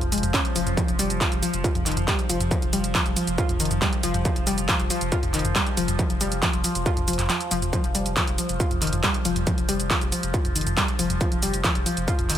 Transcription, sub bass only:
0.01 F1
0.12 F1
0.23 F1
0.56 F1
0.67 F1
0.88 F1
0.99 F1
1.10 F1
1.32 F1
1.54 F1
1.75 F1
1.86 F1
1.97 F1
2.29 F1
2.41 F1
2.62 F1
2.73 F1
2.84 F1
3.06 F1
3.27 F1
3.49 F1
3.60 F1
3.71 F1
4.03 F1
4.14 F1
4.36 F1
4.47 F1
4.58 F1
4.79 F1
5.01 F1
5.23 F1
5.34 F1
5.45 F1
5.77 F1
5.88 F1
6.10 F1
6.21 F1
6.32 F1
6.54 F1
6.75 F1
6.97 F1
7.08 F1
7.19 F1
7.51 F1
7.62 F1
7.84 F1
7.95 F1
8.06 F1
8.27 F1
8.49 F1
8.71 F1
8.82 F1
8.93 F1
9.25 F1
9.36 F1
9.58 F1
9.69 F1
9.80 F1
10.01 F1
10.23 F1
10.45 F1
10.56 F1
10.67 F1
10.99 F1
11.10 F1
11.32 F1
11.42 F1
11.53 F1
11.75 F1
11.97 F1
12.19 F1
12.30 F1

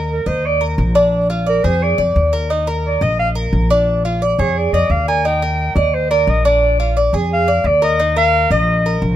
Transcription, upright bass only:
Already playing: D#2
0.26 D#2
0.78 A#1
1.64 F2
1.98 F2
2.16 D#2
3.01 A#1
3.53 A#1
4.39 F2
4.73 F2
4.90 D#2
5.76 D#2
6.27 A#1
7.13 F2
7.64 D#2
8.50 A#1
9.02 A#1

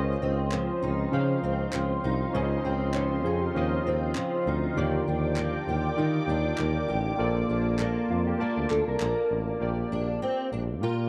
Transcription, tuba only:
Already playing: C#2
0.22 C#2
0.82 C#2
1.12 C#3
1.43 C#2
1.74 C#2
2.04 C2
2.34 C#2
2.64 C#2
3.25 F2
3.55 D#2
3.85 D#2
4.46 D2
4.76 D#2
5.07 D#2
5.67 D#2
5.97 D#3
6.27 D#2
6.58 D#2
6.89 A1
7.19 A#1
7.49 A#1
8.10 F2
8.57 D2
8.71 D2
8.87 C2
9.00 A#1
9.31 A1
9.61 A#1
9.91 A#1
10.52 A#1
10.82 A#2

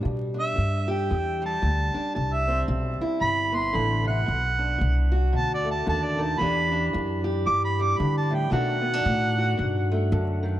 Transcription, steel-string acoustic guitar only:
Already playing: G3 G4
0.03 E2
0.34 D4
0.56 E2
0.88 G4
1.10 E2
1.42 G3
1.62 E2
1.94 D4
2.15 C3
2.48 C4
2.68 C3
3.01 E4
3.20 C3
3.52 B3
3.73 D3
4.04 C3
4.26 B2
4.59 D4
4.78 B2
5.12 F#4
5.33 B2
5.65 A3
5.86 D3
6.18 D#3
6.38 E2 E3 D4 G4
6.72 D4
6.93 E2
7.24 G4
7.46 E2
7.79 G3
7.99 G2
8.30 A2
8.50 B2 D#3 A3 D4 F#4
8.81 B3
8.93 D4
9.04 B2
9.38 F#4
9.57 B2
9.92 A3
10.12 D3
10.43 D#3

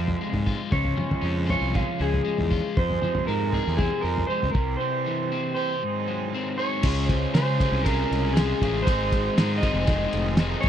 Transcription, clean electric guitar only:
Already playing: F5
0.72 C#5
1.50 C#5
1.76 F5
2.02 G#4
2.77 C5
3.27 A#4
3.77 G#4
4.01 A#4
4.27 C5
4.51 A#4
4.77 C5
5.54 C5
6.58 C#5
7.08 C5
7.34 C5
7.84 A#4
8.33 G#4
8.82 C5
9.58 D#5
10.61 C#5

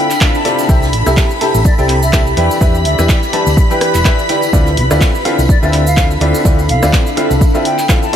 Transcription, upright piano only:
0.21 D3 C4 E4 F4 A4 F5
0.45 C3 C4 E4 F4 A4 D5
0.69 C3 C4 E4 G4 A4 E5
1.06 C3 C4 E4 G4 A4 E5
1.41 C3 C4 E4 G4 A4 A5
1.78 C3 C4 E4 G4 A4 G5
2.13 C4 E4 G4 A4 A5
2.37 E3 D4 E4 G4 B4 E5
2.61 E3 D4 E4 G4 B4 E5
2.99 E3 D4 E4 G4 B4 E5
3.33 E3 D4 E4 G4 B4 A5
3.71 E3 D4 E4 G4 B4 G5
4.05 E3 D4 E4 G4 B4 E5
4.29 D3 D4 E4 G4 B4 G5
4.53 D3 C4 E4 F4 A4 D5
4.91 D3 C4 E4 F4 A4 D5
5.25 D3 C4 E4 F4 A4 F5
5.63 D3 C4 E4 F4 A4 E5
5.97 D3 C4 E4 F4 A4 F5
6.21 D3 C4 E4 F4 A4 D5
6.45 D3 C4 E4 F4 A4 D5
6.83 D3 C4 E4 F4 A4 D5
7.17 D3 C4 E4 F4 A4 F5
7.54 D3 C4 E4 F4 A4 E5
7.89 D3 C4 E4 F4 A4 F5

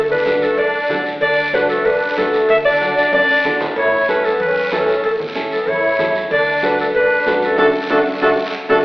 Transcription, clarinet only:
0.11 B4
0.43 A4
0.58 D5
1.22 D5
1.54 B4
1.69 A4
1.85 B4
2.17 A4
2.50 E5
2.65 D5
2.97 D5
3.14 D5
3.77 C#5
4.09 B4
4.25 A4
4.41 B4
4.73 A4
5.05 A4
5.52 A4
5.68 C#5
6.32 D5
6.65 B4
6.80 A4
6.96 B4
7.36 B4
7.45 A4
7.58 A4
7.90 A4
8.22 A4
8.70 A4

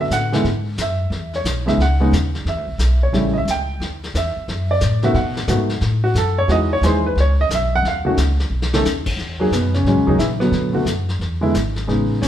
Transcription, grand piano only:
Already playing: D3 A3 B3 F#4
0.01 E5
0.13 F#5
0.32 D3 G#3 B3 E4
0.81 E5
1.36 C#5
1.66 C#3 G#3 B3 D#4 E5
1.82 F#5
2.00 C#3 G#3 B3 D#4
2.49 E5
3.03 C#5
3.13 C#3 G3 A3 E4
3.38 E5
3.51 G5
4.17 E5
4.71 D5
5.03 D#3 A3 B3 F#4 E5
5.15 F#5
5.48 D#3 A3 B3 F#4
6.04 F#4
6.18 A4
6.38 C#5
6.48 E3 G#3 D#4 F#4 D#5
6.73 C#5
6.83 E3 G#3 D#4 G#4 C5
7.06 B4
7.20 C#5
7.41 D#5
7.55 E5
7.75 F#5
7.88 F5
8.05 D#3 A3 C#4 F#4
8.74 D#3 A3 C#4 A4
9.40 F#3 A#3 D#4 G#4
9.53 B2 B3
9.75 C#3 C#4
9.87 C#3 F#3 G#3 C#4
10.07 D#3 F#3 A#3 D#4 G#4
10.19 E3 E4
10.40 B2 D3 F#3 B3
10.73 D3 A3 B3 F#4
11.41 D3 G#3 B3 E4
11.87 C#3 G#3 B3 D#4
12.22 C#3 C#4

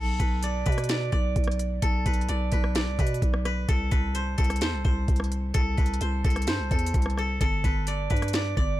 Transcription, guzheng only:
Already playing: A4 C5
0.19 B4
0.43 D5
0.66 B4
0.89 D5
1.12 D5
1.82 A4
2.06 B4
2.29 D5
2.53 B4
2.75 D5
2.99 B4
3.45 B4
3.69 A4
3.91 B4
4.15 C5
4.38 A4
4.62 C5
4.85 C5
5.54 A4
5.77 B4
6.01 C5
6.24 A4
6.48 C5
6.71 A4
7.18 A4
7.41 A4
7.64 B4
7.88 D5
8.10 B4
8.35 D5
8.57 D5

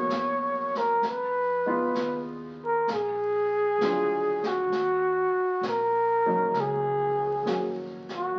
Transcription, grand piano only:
Already playing: G#3 A#3 B3 D#4 F#4
1.66 G#3 B3 D#4 F4
3.81 F#3 G#3 D4 F4
6.26 F#3 A#3 C#4 D#4
7.45 F#3 A#3 C#4 F#4

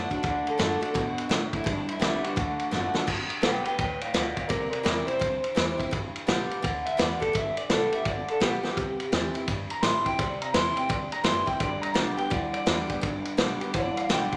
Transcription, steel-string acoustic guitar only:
Already playing: A2
0.10 D4 F#4
0.23 D3
0.58 D3 A3 D4 F#4
0.81 D4 F#4
0.94 B2
1.29 A2
1.64 G2
2.00 D3 G3 B3 G4
2.36 D3
2.71 D3 A3 D4 F#4
2.94 D4 F#4
3.07 G2
3.42 D3 G3 B3 G4
3.65 B3 G4
3.79 A2
4.14 B2
4.49 C3
4.83 E3 G3 C4 E4
5.07 C4 E4
5.20 G2
5.55 E3 G3 C4 E4
5.78 C4 E4
5.91 G2
6.27 D3 G3 B3 G4
6.62 D3
6.97 D3 G3 B3 G4
7.20 B3 G4
7.33 G2
7.70 D3 G3 B3 G4
8.06 D3
8.40 D3 G3 B3 G4
8.63 B3 G4
8.77 C3
9.12 E3 G3 C4 E4
9.34 C4 E4
9.49 G2
9.83 E3 G3 C4 E4
10.06 C4 E4
10.19 C3
10.54 E3 G3 C4 E4
10.77 C4 E4
10.89 G2
11.24 E3 G3 C4 E4
11.46 C4 E4
11.60 G2
11.94 D3 G3 B3 G4
12.17 B3 G4
12.30 D3
12.66 D3 G3 B3 G4
12.87 B3 G4
13.01 G2
13.37 D3 G3 B3 G4
13.60 B3 G4
13.74 D3
14.09 D3 G3 B3 G4

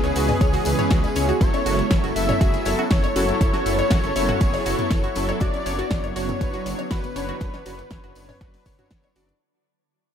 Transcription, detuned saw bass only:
0.04 C#2
0.16 C#2
0.41 C#2
0.66 C#2
0.91 C#2
1.16 C#2
1.41 F#1
1.66 F#1
1.91 F#1
2.04 F#1
2.16 F#1
2.41 F#1
2.66 F#1
2.91 F#1
3.16 F#1
3.41 F#1
3.66 F#1
3.91 F#1
4.04 F#1
4.16 F#1
4.41 F#1
4.66 F#1
4.91 F#1
5.16 F#1
5.41 F#1
5.66 F#1
5.91 F#1
6.04 F#1
6.16 F#1
6.41 F#1
6.66 F#1
6.91 F#1
7.16 F#1
7.41 F#1
7.66 F#1
7.91 F#1
8.04 F#1
8.16 F#1
8.41 F#1
8.66 F#1
8.91 F#1
9.16 F#1

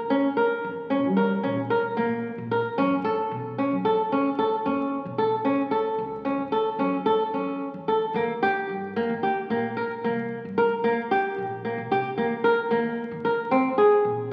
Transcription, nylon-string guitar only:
0.10 C#4
0.37 A#4
0.90 C#4
1.17 A#4
1.43 C#4
1.70 A#4
1.97 A#3
2.51 A#4
2.78 C#4
3.04 A4
3.58 C#4
3.85 A4
4.12 C#4
4.39 A4
4.66 C#4
5.18 A4
5.45 C#4
5.71 A4
6.25 C#4
6.52 A4
6.79 C#4
7.06 A4
7.34 C#4
7.88 A4
8.15 A#3
8.43 G4
8.96 A#3
9.23 G4
9.50 A#3
9.77 A#4
10.04 A#3
10.58 A#4
10.84 A#3
11.11 G4
11.65 A#3
11.91 G4
12.18 A#3
12.44 A#4
12.71 A#3
13.25 A#4
13.51 C4
13.78 G#4

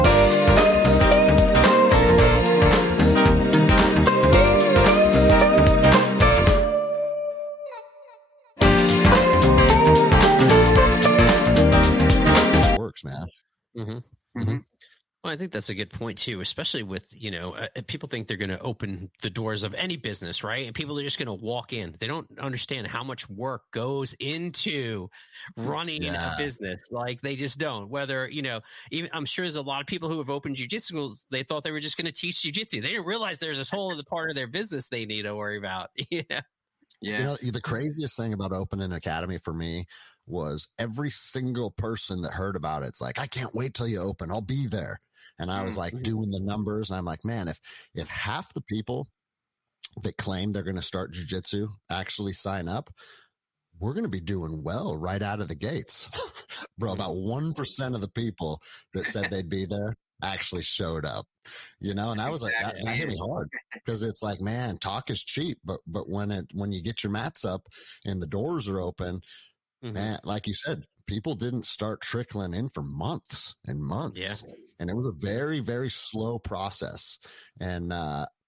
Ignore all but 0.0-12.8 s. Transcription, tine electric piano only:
0.05 G3 D4 F4 A#4
0.85 G3 C4 D4 A#4
0.93 D#4
1.91 F3 A#3 C4 A5
1.99 D4
2.98 G3 C4 D#4 A#4
4.33 G3 D4 F4 A4
4.41 A#4
5.13 G3 C4 D#4 A#4
8.61 F3 A#3 D4 G4
9.42 D#3 A#3 C4 G4
10.48 F3 A#3 D4 A4
11.55 G3 C4 D#4 A#4
12.37 D#5
12.64 F5

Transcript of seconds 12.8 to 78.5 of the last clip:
works, man. Mm-hmm. Mm-hmm. Well, I think that's a good point too, especially with, you know, uh, people think they're going to open the doors of any business, right? And people are just going to walk in. They don't understand how much work goes into running yeah. a business. Like they just don't. Whether, you know, even I'm sure there's a lot of people who have opened jujitsu schools, they thought they were just going to teach jujitsu. They didn't realize there's this whole other part of their business they need to worry about. yeah. Yeah. You know, the craziest thing about opening an academy for me was every single person that heard about it, it's like, I can't wait till you open. I'll be there. And I was like mm-hmm. doing the numbers and I'm like, man, if, if half the people that claim they're going to start jujitsu actually sign up, we're going to be doing well right out of the gates. Bro, mm-hmm. about 1% of the people that said they'd be there actually showed up, you know, and that was exactly. like, that, that hit me hard because it's like, man, talk is cheap, but, but when it, when you get your mats up and the doors are open, mm-hmm. man, like you said, people didn't start trickling in for months and months. Yeah. And it was a very, very slow process. And, uh,